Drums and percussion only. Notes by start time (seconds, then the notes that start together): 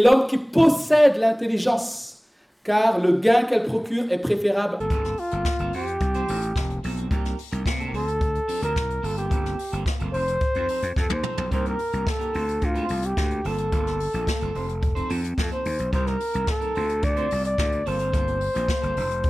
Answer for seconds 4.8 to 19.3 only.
4.90 kick, closed hi-hat
5.04 snare, closed hi-hat
5.17 open hi-hat
5.31 closed hi-hat
5.45 kick, snare, closed hi-hat
5.59 closed hi-hat
5.73 open hi-hat
5.87 closed hi-hat
6.00 kick, closed hi-hat
6.14 closed hi-hat
6.28 open hi-hat
6.42 closed hi-hat
6.56 kick, snare, closed hi-hat
6.70 closed hi-hat
6.84 open hi-hat
6.97 closed hi-hat
7.11 kick, closed hi-hat
7.25 snare, closed hi-hat
7.38 open hi-hat
7.52 closed hi-hat
7.66 kick, snare, closed hi-hat
7.80 closed hi-hat
7.94 open hi-hat
8.08 closed hi-hat
8.21 kick, closed hi-hat
8.35 closed hi-hat
8.49 open hi-hat
8.62 closed hi-hat
8.76 kick, snare, closed hi-hat
8.90 closed hi-hat
9.04 open hi-hat
9.17 closed hi-hat
9.31 kick, closed hi-hat
9.46 snare, closed hi-hat
9.59 open hi-hat
9.73 closed hi-hat
9.86 kick, snare, closed hi-hat
10.00 closed hi-hat
10.14 open hi-hat
10.28 closed hi-hat
10.40 kick, closed hi-hat
10.55 closed hi-hat
10.68 open hi-hat
10.82 closed hi-hat
10.96 kick, snare
11.10 high tom
11.23 mid tom
11.38 floor tom
11.51 kick, closed hi-hat
11.66 closed hi-hat
11.79 open hi-hat
11.93 closed hi-hat
12.07 kick, snare, closed hi-hat
12.21 closed hi-hat
12.34 open hi-hat
12.48 closed hi-hat
12.61 kick, closed hi-hat
12.75 closed hi-hat
12.89 open hi-hat
13.03 closed hi-hat
13.17 kick, snare, closed hi-hat
13.31 closed hi-hat
13.45 open hi-hat
13.58 closed hi-hat
13.72 kick, closed hi-hat
13.87 snare, closed hi-hat
14.00 open hi-hat
14.14 closed hi-hat
14.27 kick, snare, closed hi-hat
14.41 closed hi-hat
14.55 open hi-hat
14.69 closed hi-hat
14.82 kick, closed hi-hat
14.96 closed hi-hat
15.10 open hi-hat
15.24 closed hi-hat
15.38 kick, snare, closed hi-hat
15.52 closed hi-hat
15.65 open hi-hat
15.79 closed hi-hat
15.93 kick, closed hi-hat
16.07 snare, closed hi-hat
16.20 open hi-hat
16.34 closed hi-hat
16.47 kick, snare, closed hi-hat
16.61 closed hi-hat
16.75 open hi-hat
16.89 closed hi-hat
17.02 kick, closed hi-hat
17.16 closed hi-hat
17.31 open hi-hat
17.44 closed hi-hat
17.58 kick, snare, closed hi-hat
17.72 closed hi-hat
17.86 open hi-hat
17.99 closed hi-hat
18.13 kick, closed hi-hat
18.27 closed hi-hat
18.41 open hi-hat
18.55 closed hi-hat
18.68 kick, snare, closed hi-hat
18.83 closed hi-hat
18.97 open hi-hat
19.11 closed hi-hat
19.23 kick, closed hi-hat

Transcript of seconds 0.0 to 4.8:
l'homme qui possède l'intelligence, car le gain qu'elle procure est préférable